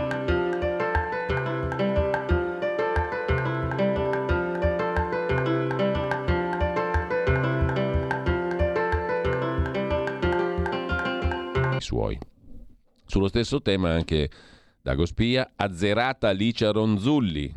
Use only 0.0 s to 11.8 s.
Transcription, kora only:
0.00 0.33 C3 medium
0.00 0.33 G3 medium
0.00 1.62 D4 medium
0.00 0.34 E4 medium
0.00 0.35 B4 medium
0.28 1.34 F3 medium
0.62 1.73 D5 medium
0.79 2.11 A4 medium
0.79 1.98 C5 medium
1.12 2.35 B4 medium
1.29 2.34 C3 medium
1.46 2.35 E4 medium
1.79 2.34 G3 medium
1.96 3.64 D4 medium
2.29 3.35 F3 medium
2.62 3.73 D5 medium
2.79 4.10 A4 medium
2.79 3.98 C5 medium
3.12 4.35 B4 medium
3.29 4.34 C3 medium
3.45 4.35 E4 medium
3.79 4.34 G3 medium
3.96 5.64 D4 medium
4.29 5.34 F3 medium
4.62 5.73 D5 medium
4.79 6.11 A4 medium
4.79 5.98 C5 medium
5.12 6.35 B4 medium
5.29 6.33 C3 medium
5.46 6.34 E4 medium
5.79 6.33 G3 medium
5.95 7.63 D4 medium
6.28 7.33 F3 medium
6.60 7.71 D5 medium
6.76 8.09 A4 medium
6.76 7.95 C5 medium
7.10 8.33 B4 medium
7.27 8.32 C3 medium
7.43 8.32 E4 medium
7.76 8.32 G3 medium
8.26 9.31 F3 medium
8.59 9.70 D5 medium
8.76 10.07 A4 medium
8.76 9.95 C5 medium
9.09 10.32 B4 medium
9.25 10.30 C3 medium
9.42 10.28 E4 medium
9.74 10.30 G3 medium
9.90 11.58 D4 medium
10.22 11.29 F3 medium
10.39 11.79 G4 medium
10.72 11.05 C4 medium
10.89 11.79 F4 medium
11.05 11.21 C4 medium
11.22 11.72 C4 medium
11.55 11.79 C3 medium
11.72 11.79 C4 medium

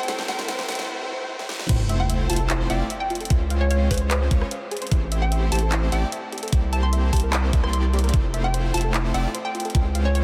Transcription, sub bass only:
1.69 2.28 F1 loud
2.30 2.68 F1 loud
2.70 2.82 F1 loud
3.30 3.89 C#2 loud
3.91 4.29 C#2 loud
4.31 4.43 C#2 loud
4.92 5.50 A1 medium
5.52 5.90 A1 loud
5.92 6.04 A1 medium
6.53 7.11 C2 loud
7.13 7.51 C2 loud
7.53 7.61 C2 loud
7.63 8.12 C2 loud
8.14 8.72 F1 medium
8.74 9.12 F1 loud
9.14 9.27 F1 loud
9.75 10.23 C#2 medium

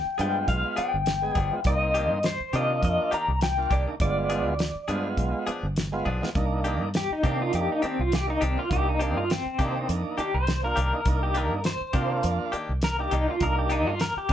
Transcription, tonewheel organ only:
0.19 0.81 G#3 medium
0.19 0.81 B3 medium
0.19 0.82 F4 medium
1.22 1.39 G#3 medium
1.22 1.39 B3 medium
1.22 1.40 G#4 medium
1.51 1.60 G#3 medium
1.51 1.60 B3 medium
1.51 1.61 F4 medium
1.65 2.19 A#3 medium
1.65 2.19 C4 medium
1.65 2.19 D#4 medium
2.53 3.16 A#3 medium
2.53 3.16 D4 medium
2.53 3.17 F4 medium
3.57 3.74 A#3 medium
3.57 3.75 D4 medium
3.57 3.75 F4 medium
3.86 3.95 A#3 medium
3.86 3.95 D4 medium
3.86 3.96 D#4 medium
4.00 4.54 G#3 medium
4.00 4.54 B3 medium
4.00 4.55 F4 medium
4.88 5.51 G#3 medium
4.88 5.51 B3 medium
4.88 5.51 F4 loud
5.92 6.09 G#3 medium
5.92 6.10 B3 medium
5.92 6.10 F4 medium
6.21 6.30 G#3 medium
6.21 6.30 B3 medium
6.21 6.31 F4 medium
6.35 6.89 A#3 loud
6.35 6.89 D4 medium
6.35 6.89 D#4 loud
7.23 7.85 A#3 medium
7.23 7.86 D4 medium
7.23 7.86 D#4 medium
8.27 8.44 A#3 medium
8.27 8.44 D4 medium
8.27 8.45 D#4 medium
8.56 8.65 A#3 medium
8.56 8.65 D4 medium
8.56 8.66 F4 medium
8.71 9.24 A#3 medium
8.71 9.25 D4 medium
8.71 9.25 D#4 medium
9.59 10.22 A#3 medium
9.59 10.22 D4 medium
9.59 10.22 D#4 medium
10.63 10.80 A#3 medium
10.63 10.80 D4 medium
10.63 10.80 F4 medium
10.93 11.01 A#3 medium
10.93 11.01 D4 medium
10.93 11.01 D#4 medium
11.06 11.60 A#3 medium
11.06 11.60 D4 medium
11.06 11.60 D#4 medium
11.93 12.56 A#3 medium
11.93 12.57 D4 medium
11.93 12.57 F4 medium
12.98 13.15 A#3 medium
12.98 13.15 D4 medium
12.98 13.16 D#4 medium
13.27 13.36 A#3 medium
13.27 13.36 D4 medium
13.27 13.36 F4 medium
13.40 13.95 A#3 medium
13.40 13.95 D4 medium
13.40 13.95 D#4 medium
14.29 14.33 A#3 medium

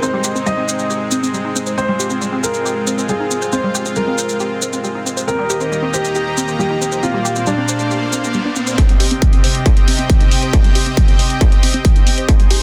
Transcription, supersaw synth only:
0.00 5.24 G#3 medium
0.00 5.24 C4 medium
0.00 1.74 D#4 medium
1.78 5.25 F4 medium
5.28 7.01 D#3 medium
5.28 8.75 A#3 medium
5.28 7.01 G4 medium
5.28 7.01 D#5 medium
5.28 7.01 A#5 medium
7.03 8.76 A#2 medium
7.03 8.77 C5 medium
7.03 8.77 D5 medium
7.03 8.76 F5 medium
8.78 12.25 C3 medium
8.78 12.25 C4 medium
8.78 12.25 G4 medium
8.78 12.25 D#5 medium
8.78 12.25 G5 medium
12.28 12.62 D#4 medium
12.28 12.62 G#4 medium
12.28 12.62 C5 medium

